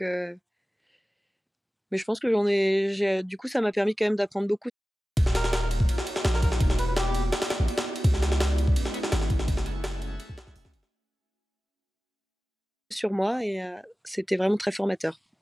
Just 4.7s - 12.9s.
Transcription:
5.17 D#1, kick, ride
5.26 snare
5.35 A#4, snare, ride
5.44 snare
5.53 A#4, snare, ride
5.62 A#4
5.71 ride
5.80 kick
5.89 ride
5.98 snare
6.07 ride
6.16 snare
6.25 A#1, snare, ride
6.34 A#4, snare
6.42 A#4, kick, ride
6.52 snare
6.60 E1, kick, ride
6.70 snare
6.79 B4, ride
6.88 B4
6.96 G4, snare, ride
7.14 ride
7.32 snare, ride
7.42 snare, ride
7.50 snare, ride
7.60 A1
7.68 ride
7.78 snare, ride
7.96 ride
8.04 C#2, kick, ride
8.14 snare
8.22 snare, ride
8.32 snare
8.40 snare, ride
8.58 ride
8.67 kick
8.76 ride
8.85 snare
8.94 B3 D#4 E4 C#5, ride
9.03 snare
9.12 G#1, snare, ride
9.21 snare
9.30 kick, ride
9.39 snare
9.48 F#1, kick, ride
9.57 snare
9.66 E4 G#4 A4 F#5, ride
9.84 snare, ride
10.02 ride
10.20 ride
10.29 kick
10.38 snare, ride
10.47 B1, snare
10.56 E1, open hi-hat
10.65 C#2, snare
10.73 F#1, ride
10.83 snare

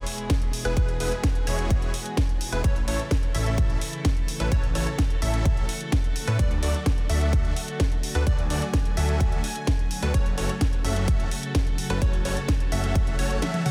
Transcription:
Already playing: B2 E3 G#3 E4 G#4, sub drop
0.07 open hi-hat
0.18 closed hi-hat
0.30 kick, snare, closed hi-hat
0.42 closed hi-hat
0.53 open hi-hat
0.65 E1 G#3 B3 E4 G#4 B4, closed hi-hat
0.77 E1 G#3 B3 E4 F#4 G#4 B4, kick, closed hi-hat
0.89 closed hi-hat
1.00 E1 G#3 B3 E4 G#4 B4, open hi-hat
1.12 closed hi-hat
1.23 kick, snare, closed hi-hat
1.35 closed hi-hat
1.47 E1 G#3 B3 E4 G#4 C#5, open hi-hat
1.59 closed hi-hat
1.70 kick, closed hi-hat
1.82 closed hi-hat
1.94 open hi-hat
2.06 closed hi-hat
2.17 kick, snare, closed hi-hat
2.29 closed hi-hat
2.41 open hi-hat
2.52 E1 G#3 B3 E4 G#4 B4, closed hi-hat
2.64 A1 C#3 A3 C#4 E4 A4 C#5, kick, closed hi-hat
2.76 closed hi-hat
2.88 A1 A3 C#4 E4 A4 C#5, open hi-hat
2.99 closed hi-hat
3.11 kick, snare, closed hi-hat
3.23 closed hi-hat
3.34 A1 A3 C#4 E4 A4 E5, open hi-hat
3.46 closed hi-hat
3.58 kick, closed hi-hat
3.70 closed hi-hat
3.81 open hi-hat
3.93 closed hi-hat
4.05 kick, snare, closed hi-hat
4.17 closed hi-hat
4.28 open hi-hat
4.40 A1 A3 C#4 E4 A4 B4, closed hi-hat
4.52 A1 A3 C#4 E4 F#4 A4 C#5, kick, closed hi-hat
4.63 closed hi-hat
4.75 A1 A3 C#4 E4 A4 C#5, open hi-hat
4.87 closed hi-hat
4.98 kick, snare, closed hi-hat
5.10 closed hi-hat
5.22 A1 A3 C#4 E4 A4 E5, open hi-hat
5.34 closed hi-hat
5.45 kick, closed hi-hat
5.57 closed hi-hat
5.69 open hi-hat
5.81 closed hi-hat
5.92 kick, snare, closed hi-hat
6.04 closed hi-hat
6.16 open hi-hat
6.27 A2 A3 C#4 E4 A4 B4, closed hi-hat
6.39 D2 D3 F#3 A3 D4 F#4 A4 D5, kick, closed hi-hat
6.51 closed hi-hat
6.63 D2 A3 D4 F#4 A4 D5, open hi-hat
6.74 closed hi-hat
6.86 kick, snare, closed hi-hat
6.98 closed hi-hat
7.09 D2 A3 D4 F#4 A4 E5, open hi-hat
7.21 closed hi-hat
7.33 kick, closed hi-hat
7.45 closed hi-hat
7.56 open hi-hat
7.68 closed hi-hat
7.80 kick, snare, closed hi-hat
7.92 closed hi-hat
8.03 open hi-hat
8.15 D2 A3 D4 F#4 A4 B4, closed hi-hat
8.27 D2 A3 D4 F#4 A4 D5 G#5, kick, closed hi-hat
8.39 closed hi-hat
8.50 D2 A3 D4 F#4 A4 D5, open hi-hat
8.62 closed hi-hat
8.73 kick, snare, closed hi-hat
8.85 closed hi-hat
8.97 D2 A3 D4 F#4 A4 E5, open hi-hat
9.09 closed hi-hat
9.20 kick, closed hi-hat
9.32 closed hi-hat
9.44 open hi-hat
9.56 closed hi-hat
9.67 kick, snare, closed hi-hat
9.79 closed hi-hat
9.91 open hi-hat
10.02 D2 A3 D4 F#4 A4 B4, closed hi-hat
10.14 F#1 C#3 A3 C#4 F#4 A4 C#5, kick, closed hi-hat
10.26 closed hi-hat
10.38 F#1 A3 C#4 F#4 A4 C#5, open hi-hat
10.49 closed hi-hat
10.61 kick, snare, closed hi-hat
10.73 closed hi-hat
10.84 F#1 A3 C#4 F#4 A4 E5, open hi-hat
10.96 closed hi-hat
11.08 kick, closed hi-hat
11.20 closed hi-hat
11.31 open hi-hat
11.43 closed hi-hat
11.55 kick, snare, closed hi-hat
11.67 closed hi-hat
11.78 open hi-hat
11.90 F#1 A3 C#4 F#4 A4 B4, closed hi-hat
12.02 F#1 A3 C#4 F#4 A4 C#5, kick, closed hi-hat
12.13 closed hi-hat
12.25 F#1 A3 C#4 F#4 A4 C#5, open hi-hat
12.37 closed hi-hat
12.48 kick, snare, closed hi-hat
12.60 closed hi-hat
12.72 F#1 A3 C#4 F#4 A4 E5, open hi-hat
12.84 closed hi-hat
12.95 kick, closed hi-hat
13.07 closed hi-hat
13.19 F#1 A3 C#4 F#4 A4 C#5, open hi-hat
13.31 closed hi-hat
13.42 A3 C#4 F#4 A4 E5, snare, closed hi-hat, high tom
13.54 closed hi-hat, high tom
13.66 A3 C#4 F#4 A4 F#5, open hi-hat, mid tom

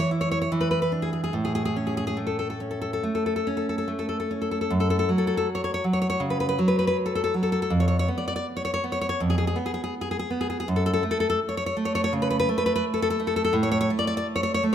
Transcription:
Already playing: E3
0.11 E4
0.21 C#5
0.31 C#5
0.42 C#5
0.52 E3
0.61 B4
0.71 B4
0.82 B4
0.92 D4
1.02 G#4
1.13 G#4
1.24 G#4
1.33 A2
1.45 G#4
1.55 G#4
1.65 G#4
1.76 C#4
1.87 G#4
1.97 G#4
2.07 G#4
2.17 A3
2.27 A4
2.39 A4
2.50 A4
2.60 C#4
2.71 A4
2.81 A4
2.93 A4
3.03 A3
3.15 A4
3.26 A4
3.36 A4
3.47 C#4
3.57 A4
3.69 A4
3.78 A4
3.88 A3
3.99 A4
4.09 A4
4.20 A4
4.31 C#4
4.42 A4
4.51 A4
4.61 A4
4.70 F#2
4.80 A4
4.90 A4
4.99 A4
5.09 F#3
5.18 A4
5.27 A4
5.37 A4
5.55 C#5
5.64 C#5
5.74 C#5
5.84 F#3
5.93 C#5
6.02 C#5
6.10 C#5
6.20 C#3
6.30 B4
6.40 B4
6.49 B4
6.59 F#3
6.68 B4
6.79 B4
6.87 B4
7.06 A4
7.15 A4
7.24 A4
7.34 F#3
7.43 A4
7.52 A4
7.62 A4
7.70 F2
7.80 C#5
7.88 C#5
7.99 C#5
8.08 B3
8.18 D5
8.28 D5
8.36 D5
8.57 C#5
8.65 C#5
8.74 C#5
8.84 B3
8.92 C#5
9.01 C#5
9.09 C#5
9.20 F2
9.30 G#4
9.38 G#4
9.47 G#4
9.56 B3
9.66 G#4
9.74 G#4
9.84 G#4
10.01 G#4
10.11 G#4
10.19 G#4
10.30 B3
10.41 G#4
10.50 G#4
10.60 G#4
10.68 F#2
10.76 A4
10.86 A4
10.93 A4
11.03 A3
11.11 A4
11.20 A4
11.30 A4
11.49 C#5
11.57 C#5
11.66 C#5
11.77 A3
11.85 C#5
11.95 C#5
12.04 C#5
12.13 C#3
12.22 B4
12.30 B4
12.39 B4
12.49 A3
12.58 B4
12.66 B4
12.76 B4
12.94 A4
13.02 A4
13.10 A4
13.20 A3
13.27 A4
13.36 A4
13.44 A4
13.53 A2
13.63 C#5
13.72 C#5
13.81 C#5
13.90 A3
13.99 D5
14.07 D5
14.17 D5
14.36 C#5
14.43 C#5
14.54 C#5
14.63 A3

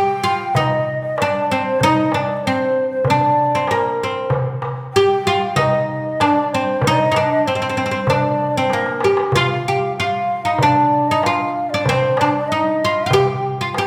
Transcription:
Already playing: G4 G5
0.24 F4
0.55 D#4 D#5, darbuka dum
1.02 D#5, darbuka ka
1.17 D5, darbuka tek
1.22 D4
1.50 C4 C5
1.80 D#4 D#5, darbuka dum
2.05 D#5
2.12 D4 D5, darbuka tek
2.36 D5
2.42 C5, darbuka ka
2.47 C4
2.91 C5
3.05 D5, darbuka dum
3.10 D4
3.52 C4, darbuka ka
3.67 A#3 A#4, darbuka tek
4.03 C4
4.30 darbuka dum
4.62 darbuka tek
4.93 G4 G5, darbuka ka
5.27 F4
5.56 D#4 D#5, darbuka dum
6.04 darbuka ka
6.20 D4 D5, darbuka tek
6.54 C4 C5
6.82 D#5, darbuka dum
6.87 D#4
7.12 D#4, darbuka tek
7.16 D4
7.45 C4 C5, darbuka ka
7.55 C4
7.62 C4
7.69 C4
7.77 C4, darbuka ka
7.86 C4
7.91 C4
8.07 D4 D5, darbuka dum
8.17 D#5
8.22 D5
8.39 darbuka ka
8.54 C4 C5, darbuka ka
8.70 A#3 A#4, darbuka tek
8.86 darbuka ka
9.00 G4, darbuka tek
9.17 darbuka ka
9.32 F4 F5, darbuka dum
9.68 G4
9.96 F4 F5, darbuka ka
10.45 D#4
10.59 D5, darbuka dum
10.63 D4
11.07 D#5, darbuka ka
11.11 D#4
11.22 F4 F5, darbuka tek
11.70 D5
11.74 D4
11.85 C5, darbuka dum
11.89 C4
12.17 D4 D5, darbuka tek
12.48 D#4 D#5, darbuka ka
12.85 F4
13.06 F4 G5
13.11 G4, darbuka dum
13.58 F4, darbuka ka
13.73 G5, darbuka tek
13.78 G4

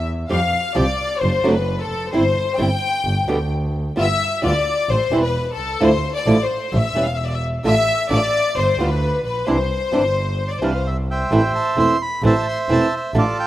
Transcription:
Already playing: E2
0.29 F2 F3 G3 C4 G4 F5
0.75 C2 F3 G3 C4 G4 D5
1.19 F#1 C5
1.44 F#1 C3 F#3 A3 D4 F#4
1.50 B4
1.81 A4
1.90 F1
2.11 G1 G3 C4 E4 C5
2.57 G1 G3 C4 E4 G5
3.05 G1
3.27 D2 B2 D3 G3 B3 G4
3.96 G1 G3 B3 F4 E5
4.42 D2 G3 B3 F4 D5
4.89 A1 C5
5.12 E1 E3 G3 C4 E4
5.22 B4
5.52 A4
5.58 C2
5.81 D2 D3 F3 A3 D4 E4 C5
6.13 D5
6.26 A1 D3 F3 A3 D4 E4
6.43 C5
6.73 A1 E5
6.95 E1 E3 G3 C#4 E4
7.06 F5
7.15 E5
7.25 D5
7.33 E5
7.64 A1 D3 A3 D4 F4 E5
8.10 A1 D3 A3 D4 F4 D5
8.56 G1 C5
8.79 D2 G3 B3 F4
8.87 B4
9.24 A#1 B4
9.47 C2 C3 E3 G3 D4 E4 C5
9.92 G1 C3 E3 G3 D4 E4
10.49 D5
10.58 C2 C3 E3 D4 C5
10.62 G3 E4 F5
10.66 B4
10.76 C5
10.87 E5
11.11 C5 E5 G5
11.30 A1 E3 A3 C4 E4
11.55 A5
11.77 E1 E3 A3 C4 E4 C6
12.02 B5
12.22 A1 E3 A3 C4 E4 C5 E5
12.27 A5
12.49 C6
12.69 E1 E3 A3 C4 E4 A5
12.97 E5
13.14 A1 D3 A3 D4 F4
13.18 F4 A4 D5
13.40 G5

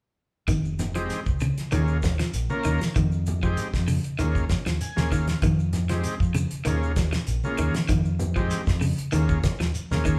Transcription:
0.48 F1 D#3, kick, closed hi-hat, low conga, shekere
0.65 shekere
0.79 snare, closed hi-hat, low conga, shekere
0.95 F3 G#3 C4 D#4 G4, closed hi-hat, shekere
1.10 snare, closed hi-hat, shekere
1.26 C#2, kick, shekere
1.40 C#3, closed hi-hat, high conga, shekere
1.58 snare, closed hi-hat, shekere
1.71 D#2 D#3 A#3 C#4 F4 G#4, closed hi-hat, high conga, shekere
1.87 shekere
2.03 kick, snare, closed hi-hat, high conga, shekere
2.19 F3, snare, closed hi-hat, shekere
2.33 A#1, closed hi-hat, shekere
2.50 A#3 C#4 F4 A#4, high conga, shekere
2.64 D#2 D#3, closed hi-hat, high conga, shekere
2.81 muted fingered electric bass stroke, snare, closed hi-hat, shekere
2.95 F2 D#3, kick, closed hi-hat, low conga, shekere
3.12 shekere
3.26 closed hi-hat, low conga, shekere
3.43 F3 G#3 C4 D#4 G4, kick, shekere
3.57 closed hi-hat, shekere
3.74 F2, kick, snare, shekere
3.88 C#3, open hi-hat, high conga, shekere
4.04 closed hi-hat, shekere
4.19 D#2 D#3 A#3 C#4 F4 G#4, closed hi-hat, high conga, shekere
4.35 kick, shekere
4.49 kick, snare, closed hi-hat, high conga, shekere
4.66 D#2 F3, snare, closed hi-hat, shekere
4.81 G#5, closed hi-hat, shekere
4.96 D#2 A#3 C#4 F4 G#4, snare, high conga, shekere
5.11 D#3 F5, kick, snare, closed hi-hat, shekere
5.28 snare, closed hi-hat, shekere
5.42 F2 D#3, kick, closed hi-hat, low conga, shekere
5.59 shekere
5.73 snare, closed hi-hat, low conga, shekere
5.89 F3 G#3 C4 D#4 G4, snare, closed hi-hat, high conga, shekere
6.04 closed hi-hat, shekere
6.20 F2, kick, shekere
6.34 C#3, closed hi-hat, high conga, shekere
6.51 closed hi-hat, shekere
6.65 D#2 D#3 A#3 C#4 F4 G#4, closed hi-hat, high conga, shekere
6.83 shekere
6.96 kick, snare, closed hi-hat, high conga, shekere
7.13 muted clean electric guitar stroke, snare, closed hi-hat, shekere
7.27 A#1, closed hi-hat, shekere
7.44 A#3 C#4 F4 G#4, high conga, shekere
7.58 D#2 D#3, closed hi-hat, shekere
7.75 muted fingered electric bass stroke, snare, closed hi-hat, shekere
7.88 F2 D#3, kick, closed hi-hat, low conga, shekere
8.05 shekere
8.19 closed hi-hat, low conga, shekere
8.36 F3 G#3 C4 D#4 G4, kick, shekere
8.50 snare, closed hi-hat, shekere
8.67 F2, kick, snare, shekere
8.81 C#3, open hi-hat, high conga, shekere
8.97 closed hi-hat, shekere
9.12 D#2 D#3 A#3 C#4 F4 G#4, closed hi-hat, high conga, shekere
9.29 kick, shekere
9.44 kick, snare, closed hi-hat, high conga, shekere
9.60 D#2 F3, snare, closed hi-hat, shekere
9.75 closed hi-hat, shekere
9.91 D#2 A#3 C#4 F4 G#4, snare, high conga, shekere
10.05 D#3, kick, closed hi-hat, shekere

